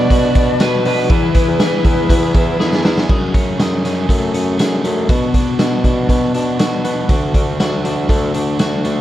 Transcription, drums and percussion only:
0.10 kick medium
0.10 closed hi-hat medium
0.35 kick loud
0.35 closed hi-hat medium
0.60 snare loud
0.60 closed hi-hat loud
0.85 open hi-hat medium
1.10 kick loud
1.10 closed hi-hat medium
1.35 kick medium
1.35 closed hi-hat medium
1.60 snare loud
1.60 closed hi-hat loud
1.85 kick medium
1.85 closed hi-hat medium
2.09 kick medium
2.09 closed hi-hat medium
2.34 kick medium
2.34 closed hi-hat medium
2.60 snare medium
2.73 snare medium
2.85 snare loud
2.97 snare loud
3.09 kick loud
3.09 crash medium
3.34 kick medium
3.34 closed hi-hat medium
3.60 snare loud
3.60 closed hi-hat medium
3.85 snare soft
3.85 closed hi-hat medium
4.09 kick medium
4.09 closed hi-hat medium
4.34 closed hi-hat medium
4.59 snare medium
4.59 closed hi-hat loud
4.85 closed hi-hat medium
5.09 kick loud
5.09 closed hi-hat medium
5.34 kick medium
5.34 closed hi-hat medium
5.59 snare loud
5.59 closed hi-hat medium
5.84 kick medium
5.84 closed hi-hat medium
6.09 kick medium
6.09 closed hi-hat medium
6.34 closed hi-hat medium
6.59 snare loud
6.59 closed hi-hat loud
6.85 closed hi-hat medium
7.09 kick loud
7.09 closed hi-hat medium
7.34 kick medium
7.34 closed hi-hat medium
7.60 snare loud
7.60 closed hi-hat medium
7.85 closed hi-hat medium
8.09 kick medium
8.09 closed hi-hat medium
8.34 closed hi-hat medium
8.59 snare loud
8.59 closed hi-hat loud
8.85 closed hi-hat medium

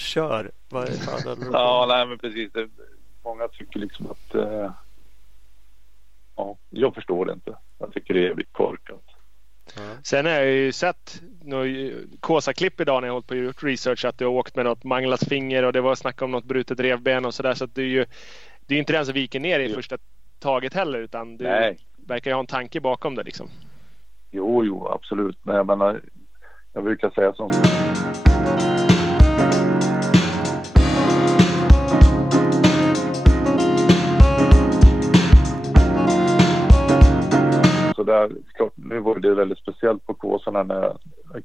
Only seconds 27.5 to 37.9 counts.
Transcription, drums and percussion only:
27.52 closed hi-hat medium
27.64 snare loud
27.95 closed hi-hat medium
28.14 closed hi-hat soft
28.26 kick loud
28.26 closed hi-hat medium
28.46 closed hi-hat soft
28.59 closed hi-hat medium
28.77 closed hi-hat medium
28.89 snare loud
29.20 kick medium
29.20 closed hi-hat medium
29.38 closed hi-hat medium
29.52 closed hi-hat medium
29.81 closed hi-hat medium
30.02 closed hi-hat medium
30.14 snare loud
30.32 closed hi-hat soft
30.44 closed hi-hat medium
30.64 closed hi-hat soft
30.76 kick loud
30.76 crash medium
30.96 closed hi-hat soft
31.09 closed hi-hat medium
31.27 closed hi-hat medium
31.39 snare loud
31.57 closed hi-hat soft
31.70 kick medium
31.70 closed hi-hat medium
31.88 closed hi-hat medium
32.01 kick medium
32.01 closed hi-hat loud
32.31 closed hi-hat medium
32.52 closed hi-hat medium
32.64 snare loud
32.82 closed hi-hat soft
32.94 closed hi-hat medium
33.14 closed hi-hat soft
33.26 kick loud
33.26 closed hi-hat medium
33.46 closed hi-hat soft
33.59 closed hi-hat medium
33.77 closed hi-hat medium
33.89 snare loud
34.20 kick loud
34.20 closed hi-hat medium
34.38 closed hi-hat medium
34.51 kick medium
34.51 closed hi-hat medium
34.71 closed hi-hat soft
34.81 kick medium
34.81 closed hi-hat medium
35.02 closed hi-hat medium
35.14 snare loud
35.32 kick loud
35.45 closed hi-hat medium
35.64 closed hi-hat soft
35.76 kick loud
35.76 closed hi-hat medium
36.09 closed hi-hat medium
36.27 closed hi-hat medium
36.39 snare loud
36.70 kick medium
36.70 closed hi-hat medium
36.88 closed hi-hat medium
37.01 kick medium
37.01 closed hi-hat medium
37.21 closed hi-hat soft
37.31 closed hi-hat medium
37.52 closed hi-hat medium
37.64 snare loud

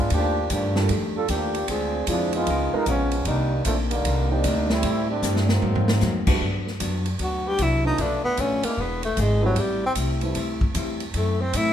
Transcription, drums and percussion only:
0.10 kick soft
0.10 ride medium
0.50 kick soft
0.50 hi-hat pedal medium
0.50 ride medium
0.76 snare medium
0.89 kick soft
0.89 ride medium
1.28 kick soft
1.28 hi-hat pedal medium
1.28 ride medium
1.55 ride soft
1.68 kick soft
1.68 ride medium
2.07 kick soft
2.07 hi-hat pedal medium
2.07 ride medium
2.33 ride soft
2.47 kick soft
2.47 ride medium
2.86 kick soft
2.86 hi-hat pedal medium
2.86 ride medium
3.11 ride soft
3.25 kick soft
3.25 ride medium
3.65 kick soft
3.65 hi-hat pedal medium
3.65 ride medium
3.91 ride medium
4.05 kick soft
4.05 ride medium
4.44 kick soft
4.44 hi-hat pedal medium
4.44 ride medium
4.70 snare medium
4.83 kick soft
4.83 ride medium
5.23 snare soft
5.23 hi-hat pedal medium
5.36 snare medium
5.49 snare medium
5.62 floor tom medium
5.76 floor tom medium
5.88 snare medium
6.01 snare soft
6.01 hi-hat pedal medium
6.27 kick medium
6.27 crash medium
6.41 kick soft
6.67 snare soft
6.80 kick soft
6.80 hi-hat pedal soft
6.80 ride medium
7.06 ride soft
7.19 kick soft
7.19 ride medium
7.58 kick soft
7.58 hi-hat pedal soft
7.58 ride medium
7.98 kick soft
7.98 ride medium
8.37 kick soft
8.37 hi-hat pedal medium
8.37 ride medium
8.63 ride medium
8.78 kick soft
9.03 ride soft
9.17 kick soft
9.17 hi-hat pedal medium
9.17 ride medium
9.56 kick soft
9.56 ride medium
9.95 kick soft
9.95 hi-hat pedal medium
9.95 ride medium
10.21 ride soft
10.35 kick soft
10.35 ride medium
10.61 kick medium
10.75 kick soft
10.75 hi-hat pedal medium
10.75 ride medium
11.00 ride soft
11.14 kick soft
11.14 ride medium
11.53 kick soft
11.53 hi-hat pedal medium
11.53 ride medium

